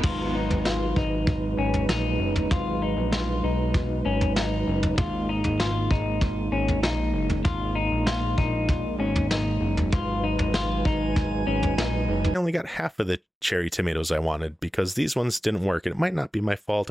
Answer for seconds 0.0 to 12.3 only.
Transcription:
<<
  \new Staff \with { instrumentName = "Synth texture" } { \time 4/4 \key gis \dorian \tempo 4 = 97 r1 | r1 | r1 | r1 |
r4 gis''2~ gis''16 r8. | }
  \new Staff \with { instrumentName = "Clean electric guitar" } { \time 4/4 \key gis \dorian eis'8 dis'8 eis'8 dis'4 cis'8 dis'4 | eis'8 dis'8 eis'8 dis'4 cis'8 dis'4 | eis'8 dis'8 eis'8 dis'4 cis'8 dis'4 | eis'8 dis'8 eis'8 dis'4 cis'8 dis'4 |
eis'8 dis'8 eis'8 dis'4 cis'8 dis'4 | }
  \new Staff \with { instrumentName = "Tonewheel organ" } { \time 4/4 \key gis \dorian << { <fis b'>1~ | <fis b'>1 | ais1~ | ais1 |
<fis b'>1 | } \\ { <gis dis'>1~ | <gis dis'>1~ | <gis dis'>1~ | <gis dis'>1~ |
<gis dis'>1 | } >> }
  \new Staff \with { instrumentName = "Analog synth bass" } { \clef bass \time 4/4 \key gis \dorian gis,,8. gis,,8. gis,,4 gis,,8 ais,,8 fis,,8 | gis,,8. ais,,8. b,,4 gis,,4 fis,,8 | gis,,8. gis,,8. gis,,4 gis,,8 ais,,8 fis,,8 | gis,,8. ais,,8. ais,,4 gis,,4 fis,,8 |
gis,,8. gis,,8. gis,,4 gis,,8 ais,,8 fis,,8 | }
  \new DrumStaff \with { instrumentName = "Drums" } \drummode { \time 4/4 <cymc bd tomfh>8. tomfh16 sn8 bd8 <bd tomfh>8. tomfh16 sn8. tomfh16 | <bd tomfh>4 sn4 <bd tomfh>8. tomfh16 sn8. tomfh16 | <bd tomfh>8. tomfh16 sn8 bd8 <bd tomfh>8. tomfh16 sn8. tomfh16 | <bd tomfh>4 sn8 bd8 <bd tomfh>8. tomfh16 sn8. tomfh16 |
<bd tomfh>8. tomfh16 sn8 bd8 <bd tomfh>8. tomfh16 sn8. tomfh16 | }
>>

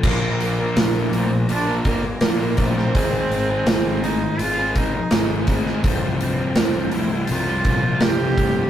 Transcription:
<<
  \new Staff \with { instrumentName = "Tonewheel organ" } { \time 4/4 \key bes \lydian \tempo 4 = 83 << { bes''1 | c'''1~ | c'''1 | } \\ { <g' d''>1 | <aes' ees''>1 | <g' g''>1 | } >> }
  \new Staff \with { instrumentName = "Cello" } { \time 4/4 \key bes \lydian bes8 bes4 c'8 d'8 bes8 bes8 c'8~ | c'4. ees'8 f'8 ees'4 r8 | c'8 c'4 e'8 f'4 g'4 | }
  \new Staff \with { instrumentName = "Distorted electric guitar" } { \time 4/4 \key bes \lydian <bes, f bes d' f' bes'>8. <bes d' f' bes'>16 <bes, f bes d' f' bes'>8 <bes d' f' bes'>8 <bes d' f' bes'>16 <bes d' f' bes'>16 <bes d' f' bes'>8 <bes, f bes d' f' bes'>8 <bes d' f' bes'>8 | <aes, ees aes c' ees' aes'>8. <aes c' ees' aes'>16 <aes, ees aes c' ees' aes'>8 <aes c' ees' aes'>8 <aes c' ees' aes'>16 <aes c' ees' aes'>16 <aes c' ees' aes'>8 <aes, ees aes c' ees' aes'>8 <aes c' ees' aes'>8 | <c, g, c f>8. <g, c f>16 <c, g, c f>8 <c, g, c f>8 <c, g, c f>16 <g, c f>16 <c, g, c f>8 <c, g, c f>8 <c, g, c f>8 | }
  \new Staff \with { instrumentName = "Overdriven electric guitar" } { \time 4/4 \key bes \lydian <bes, f bes d' f' bes'>8 <bes d' f' bes'>8 <bes, f bes d' f' bes'>8 <bes d' f' bes'>8. <bes d' f' bes'>16 <bes d' f' bes'>8 <bes, f bes d' f' bes'>8 <bes d' f' bes'>16 <bes d' f' bes'>16 | <aes, ees aes c' ees' aes'>8 <aes c' ees' aes'>8 <aes, ees aes c' ees' aes'>8 <aes c' ees' aes'>8. <aes c' ees' aes'>16 <aes c' ees' aes'>8 <aes, ees aes c' ees' aes'>8 <aes c' ees' aes'>16 <aes c' ees' aes'>16 | <c, g, c f>8 <c, g, c f>8 <c, g, c f>8 <c, g, c f>8. <g, c f>16 <c, g, c f>8 <c, g, c f>8 <c, g, c f>16 <g, c f>16 | }
  \new Staff \with { instrumentName = "Picked electric bass" } { \clef bass \time 4/4 \key bes \lydian bes,,4 bes,,8 bes,,8 bes,,8 g,,8 bes,,8 bes,,8 | aes,,8 aes,,8 aes,,4 aes,,4 aes,,4 | c,,4 c,,8 c,,8 c,8 bes,,8 c,,8 c,,8 | }
  \new DrumStaff \with { instrumentName = "Drums" } \drummode { \time 4/4 <cymc bd>8 hho8 <hho sn>8 hho8 hho8 <hho bd>8 <hho sn>8 <hho bd>16 sn16 | <hho bd>8 hho8 <hho sn>8 hho8 hho8 <hho bd>8 <hho sn>8 <hho bd>16 sn16 | <hho bd>8 hho8 <hho sn>8 hho8 hho8 <hho bd>8 <hho sn>8 <hho bd>8 | }
>>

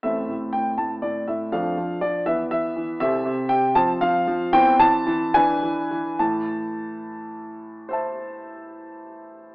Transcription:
<<
  \new Staff \with { instrumentName = "Grand piano" } { \time 6/8 \key a \minor \tempo 4. = 77 << { e''4 g''8 a''8 d''8 e''8 | f''4 d''8 e''8 e''4 | e''4 g''8 a''8 f''4 | g''8 a''4 gis''4. |
a''2.~ | a''2. | } \\ { <c' a'>2. | <d' a'>4. <b b'>4. | <c' a'>4. <c' c''>4. | <c' c''>4. <d' b'>4. |
r2. | <c'' e'' a''>2. | } >> }
  \new Staff \with { instrumentName = "Grand piano" } { \clef bass \time 6/8 \key a \minor <a,, a,>8 a,8 a,8 a,8 a,8 a,8 | <f, f>8 f8 f8 e8 e8 e8 | <c, c>8 c8 c8 f8 f8 f8 | <e, e>8 e8 e8 e8 e8 e8 |
<a, e>2.~ | <a, e>2. | }
>>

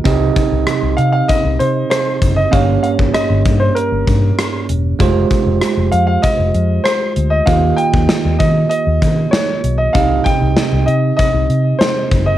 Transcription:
<<
  \new Staff \with { instrumentName = "Grand piano" } { \time 4/4 \key c \phrygian \tempo 4 = 97 r4. f''16 f''16 ees''8 c''8 c''8. ees''16 | f''8 f''8 ees''8. c''16 bes'4. r8 | r4. f''16 f''16 ees''4 c''8. ees''16 | f''8 g''4 ees''8 ees''4 des''8. ees''16 |
f''8 g''4 ees''8 ees''4 c''8. ees''16 | }
  \new Staff \with { instrumentName = "Tine electric piano" } { \time 4/4 \key c \phrygian <c' ees' g' ees''>1 | <bes des' g' des''>1 | <aes f' g' c''>1 | <bes f' g' ees''>1 |
<c' ees' g' ees''>1 | }
  \new Staff \with { instrumentName = "Tine electric piano" } { \clef bass \time 4/4 \key c \phrygian c4. r2 r8 | g,4. r2 r8 | r1 | ees4. r2 r8 |
c4. r2 r8 | }
  \new Staff \with { instrumentName = "Fingered electric bass" } { \clef bass \time 4/4 \key c \phrygian c,8 r16 c,16 r16 c,16 c8 r16 c,16 c8 r8 ges,,8 | g,,8 r16 g,,16 r16 g,,16 g,8 r16 g,,16 g,8 r8 e,,8 | f,,8 r16 f,,16 r16 f,,16 f,8 r16 f,,16 f,8 r8 d,8 | ees,8 r16 ees,16 r16 ees,16 ees8 r16 ees,16 ees8 r8 b,,8 |
c,8 r16 c,16 r16 c,16 c8 r16 c,16 c8 r8 ges,,8 | }
  \new DrumStaff \with { instrumentName = "Drums" } \drummode { \time 4/4 <hh bd>8 <hh bd>8 <hh ss>8 hh8 <hh bd>8 hh8 <hh ss>8 <hh bd>8 | <hh bd>8 hh16 bd16 <hh ss>8 <hh bd>8 hh8 <hh bd>8 <hh ss>8 hh8 | <hh bd>8 <hh bd>8 <hh ss>8 hh8 <hh bd>8 hh8 <hh ss>8 hh8 | <hh bd>8 hh16 bd16 <hh sn>8 <hh bd>8 hh8 <hh bd>8 <hh sn>8 hh8 |
<hh bd>8 <hh bd>8 <hh sn>8 hh8 <hh bd>8 hh8 <hh sn>8 <hh bd>8 | }
>>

